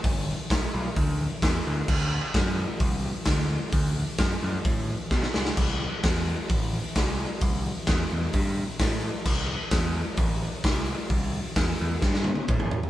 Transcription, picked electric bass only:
X:1
M:4/4
L:1/8
Q:1/4=130
K:Clyd
V:1 name="Picked electric bass" clef=bass
G,,,2 B,,, B,,, D,,2 E,, D,, | D,,2 F,,2 C,,2 D,,2 | D,,2 F,, F,, A,,2 B,, C,, | C,,2 E,,2 A,,,2 C,,2 |
C,,2 E,, E,, G,,2 A,,2 | C,,2 E,,2 A,,,2 C,,2 | C,,2 E,, E,, G,,2 A,,2 |]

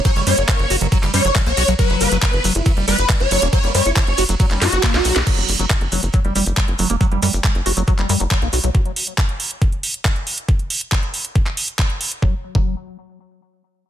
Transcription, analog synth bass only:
X:1
M:4/4
L:1/16
Q:1/4=138
K:none
V:1 name="Analog synth bass" clef=bass
z ^F,,, ^F,, F,,, z F,,, F,,, F,,, z F,,, F,, F,,, z B,,, B,,, B,,, | z ^F,,, F,,, F,,, z F,,, F,,, F,,, z F,,, F,,, F,,, z F,,, F,,, E,,, | z ^F,,, ^F,, F,,, z F,,, F,,, F,,, z F,,, F,, F,,, z B,,, B,,, B,,, | z ^F,,, F,,, F,,, z F,,, F,,, F,,, z F,,, F,,, F,,, z F,,, F,,, E,,, |
z ^F,,, ^F,, F,,, z F,,, F,,, F,,, z F,,, F,, F,,, z B,,, B,,, B,,, | z16 | z16 | ^F,,, z2 F,,,2 z8 z3 |]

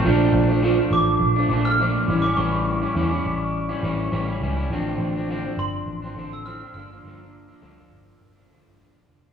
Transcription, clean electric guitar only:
X:1
M:4/4
L:1/16
Q:"Swing 16ths" 1/4=103
K:Bblyd
V:1 name="Clean electric guitar"
[B,,F,A,D]3 [F,A,D] [B,,F,A,D] [F,A,D]4 [F,A,D] [B,,F,A,D]2 [B,,F,A,D]2 [E,G,^CE] [G,CE] | [A,,E,G,^CE]3 [G,CE] [A,,E,G,CE] [G,CE]4 [G,CE] [E,G,CE]2 [A,,E,G,CE] [G,CE] [E,G,CE] [G,CE] | [A,,D,F,CD]3 [F,CD] [A,,D,F,CD] [F,CD]4 [F,CD] [D,F,CD]2 [A,,D,F,CD] [F,CD] [D,F,B,D] [F,B,D] | [G,,D,F,B,D] [F,B,D]2 [F,B,D] [G,,D,F,B,D] [F,B,D]4 [F,B,D] [D,F,B,D]2 [G,,D,F,B,D] [F,B,D] [D,F,B,D] [F,B,D] |]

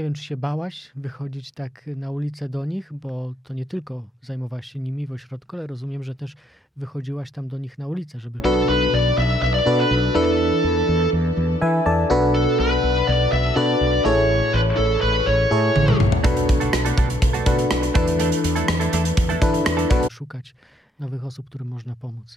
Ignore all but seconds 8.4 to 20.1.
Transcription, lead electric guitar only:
X:1
M:4/4
L:1/16
Q:1/4=123
K:Bdor
V:1 name="Lead electric guitar"
A2 B2 d2 e2 e d2 B3 A2- | A6 z8 z2 | A2 B4 d2 e2 d4 c2- | c2 B2 A2 B2 c6 z2 |
z16 | z16 |]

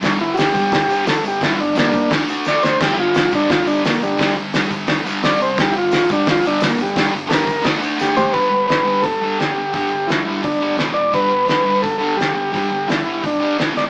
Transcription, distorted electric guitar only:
X:1
M:4/4
L:1/8
Q:1/4=173
K:Gmix
V:1 name="Distorted electric guitar" clef=bass
[G,,D,G,] [G,,D,] [G,,D,] [G,,D,G,] [G,,D,] [G,,D,G,] [G,,D,] [G,,D,] | [G,,D,G,] [G,,D,] [G,,D,G,] [G,,D,] [D,A,D] [D,A,D] [D,A,D] [D,A,] | [G,,D,G,] [G,,D,] [G,,D,] [G,,D,G,] [G,,D,] [G,,D,G,] [G,,D,] [G,,D,] | [G,,D,G,] [G,,D,] [G,,D,G,] [G,,D,] [G,,D,] [G,,D,G,] [C,G,C] [C,G,] |
[G,,D,G,] [G,,D,] [G,,D,] [G,,D,G,] [G,,D,] [G,,D,G,] [G,,D,] [G,,D,] | [G,,D,G,] [G,,D,] [G,,D,G,] [G,,D,] [D,A,D] [D,A,D] [D,A,D] [D,A,] | [G,,D,G,] [G,,D,] [G,,D,] [G,,D,G,] [G,,D,] [G,,D,G,] [G,,D,] [G,,D,] | [G,,D,G,] [G,,D,] [G,,D,] [G,,D,G,] [G,,D,] [G,,D,G,] [E,,B,,E,] [E,,B,,] |
[G,,D,G,] [G,,D,] [G,,D,] [G,,D,G,] [G,,D,] [G,,D,G,] [G,,D,] [G,,D,] | [G,,D,G,] [G,,D,] [G,,D,] [G,,D,G,] [G,,D,] [G,,D,G,] [E,,B,,E,] [E,,B,,] |]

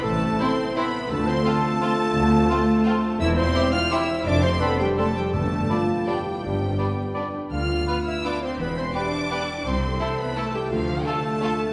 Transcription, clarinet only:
X:1
M:3/4
L:1/8
Q:1/4=168
K:Ddor
V:1 name="Clarinet"
A2 c2 B2 | A c A4- | A6 | e c2 f e2 |
d c B G A G | A3 z G2- | G4- G z | f3 e d c |
B c d4 | c3 B A G | F2 A4 |]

